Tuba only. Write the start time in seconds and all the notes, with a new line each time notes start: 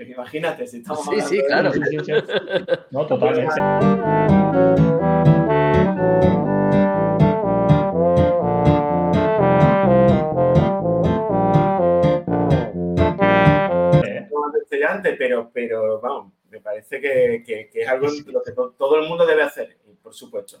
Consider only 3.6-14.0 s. Already playing: G1
4.04 G#1
4.53 A1
5.01 E2
5.49 D2
5.97 A1
6.45 G1
6.94 A1
7.43 A#1
7.93 F2
8.42 A#1
8.89 F2
9.36 F1
9.83 C2
10.30 F1
10.80 A1
11.30 A#1
11.77 F2
12.27 A#1
12.74 F2
13.21 A#1
13.68 F2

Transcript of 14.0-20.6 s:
¿eh? pero, pero vamos, me parece que, es algo lo que todo el mundo debe hacer, por supuesto.